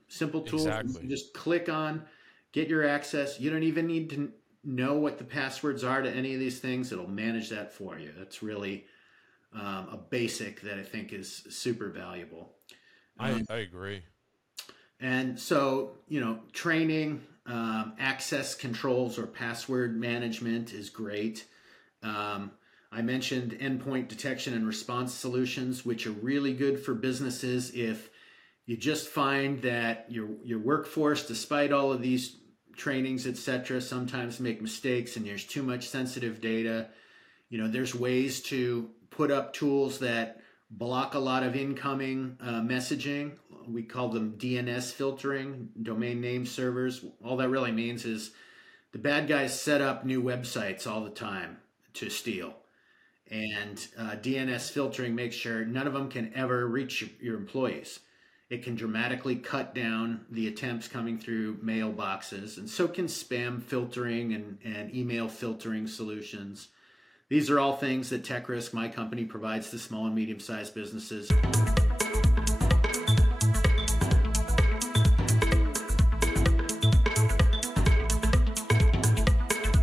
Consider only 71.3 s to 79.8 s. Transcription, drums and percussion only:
71.30 kick loud
71.30 shaker soft
71.43 low conga loud
71.54 cross-stick soft
71.54 closed hi-hat loud
71.54 shaker loud
71.67 shaker medium
71.77 kick loud
71.77 cross-stick medium
71.77 shaker soft
72.00 cross-stick medium
72.00 closed hi-hat loud
72.00 claves medium
72.00 shaker medium
72.14 shaker medium
72.24 kick loud
72.24 shaker soft
72.37 cross-stick soft
72.47 closed hi-hat loud
72.47 shaker loud
72.61 low conga medium
72.61 shaker medium
72.70 kick loud
72.70 cross-stick medium
72.70 shaker soft
72.84 cross-stick medium
72.84 claves medium
72.94 closed hi-hat loud
72.94 shaker medium
73.07 claves medium
73.07 shaker medium
73.17 kick loud
73.17 cross-stick soft
73.17 shaker soft
73.41 closed hi-hat medium
73.41 shaker medium
73.55 shaker medium
73.64 kick loud
73.64 cross-stick medium
73.64 claves medium
73.64 shaker soft
73.78 claves medium
73.88 closed hi-hat medium
73.88 shaker loud
74.01 cross-stick soft
74.01 low conga loud
74.01 shaker medium
74.11 kick loud
74.11 cross-stick soft
74.11 shaker soft
74.35 closed hi-hat loud
74.35 shaker medium
74.48 shaker medium
74.58 kick loud
74.58 cross-stick medium
74.58 claves medium
74.58 shaker soft
74.81 closed hi-hat loud
74.81 shaker medium
74.95 cross-stick soft
74.95 claves medium
74.95 shaker medium
75.05 kick loud
75.05 shaker soft
75.18 low conga medium
75.28 closed hi-hat medium
75.28 shaker loud
75.42 cross-stick medium
75.42 claves medium
75.42 shaker medium
75.52 kick loud
75.52 cross-stick loud
75.52 shaker soft
75.75 cross-stick soft
75.75 closed hi-hat medium
75.75 shaker medium
75.89 shaker medium
75.99 kick loud
75.99 shaker soft
76.22 cross-stick medium
76.22 closed hi-hat medium
76.22 claves medium
76.22 shaker medium
76.36 low conga medium
76.36 shaker medium
76.46 kick loud
76.46 cross-stick medium
76.46 shaker soft
76.59 cross-stick soft
76.69 closed hi-hat medium
76.69 shaker medium
76.82 claves medium
76.82 shaker soft
76.92 kick loud
76.92 shaker soft
77.06 cross-stick medium
77.06 claves medium
77.16 closed hi-hat medium
77.16 shaker medium
77.29 shaker medium
77.39 kick loud
77.39 cross-stick medium
77.39 cross-stick soft
77.39 shaker soft
77.53 claves soft
77.63 closed hi-hat medium
77.63 shaker medium
77.76 low conga medium
77.76 shaker soft
77.85 kick loud
77.85 cross-stick medium
77.85 claves medium
77.85 shaker soft
78.10 closed hi-hat medium
78.10 shaker medium
78.23 cross-stick soft
78.23 shaker medium
78.33 kick loud
78.33 cross-stick medium
78.33 shaker soft
78.56 closed hi-hat medium
78.56 shaker medium
78.70 cross-stick medium
78.70 claves medium
78.70 shaker medium
78.80 kick loud
78.80 shaker soft
78.93 low conga medium
79.04 cross-stick soft
79.04 closed hi-hat medium
79.04 shaker medium
79.17 shaker soft
79.27 kick loud
79.27 cross-stick medium
79.27 shaker soft
79.50 cross-stick medium
79.50 closed hi-hat medium
79.50 claves medium
79.50 shaker loud
79.64 shaker soft
79.74 kick loud
79.74 shaker soft

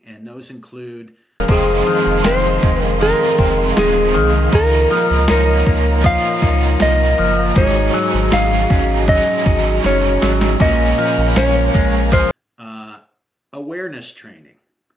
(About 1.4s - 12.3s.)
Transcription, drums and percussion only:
1.48 kick loud
1.48 ride medium
1.87 ride soft
2.24 snare loud
2.24 ride medium
2.24 tambourine medium
2.63 kick loud
2.63 ride soft
3.01 ride medium
3.39 kick medium
3.39 ride soft
3.77 snare loud
3.77 ride medium
3.77 tambourine medium
4.15 ride soft
4.53 kick loud
4.53 ride medium
4.91 ride soft
5.28 snare loud
5.28 ride medium
5.28 tambourine medium
5.67 kick loud
5.67 ride soft
6.04 kick loud
6.04 ride medium
6.42 kick medium
6.42 ride soft
6.80 snare medium
6.80 ride medium
6.80 tambourine medium
7.18 ride soft
7.56 kick loud
7.56 ride medium
7.94 ride soft
8.32 snare loud
8.32 ride medium
8.32 tambourine medium
8.70 kick loud
8.70 ride soft
9.08 kick loud
9.08 ride medium
9.46 kick medium
9.46 ride soft
9.84 snare medium
9.84 ride medium
10.22 snare loud
10.22 ride soft
10.41 snare medium
10.60 kick loud
10.60 ride medium
10.99 ride soft
11.36 snare loud
11.36 ride medium
11.36 tambourine medium
11.75 kick loud
11.75 ride soft
12.12 kick medium
12.12 ride medium

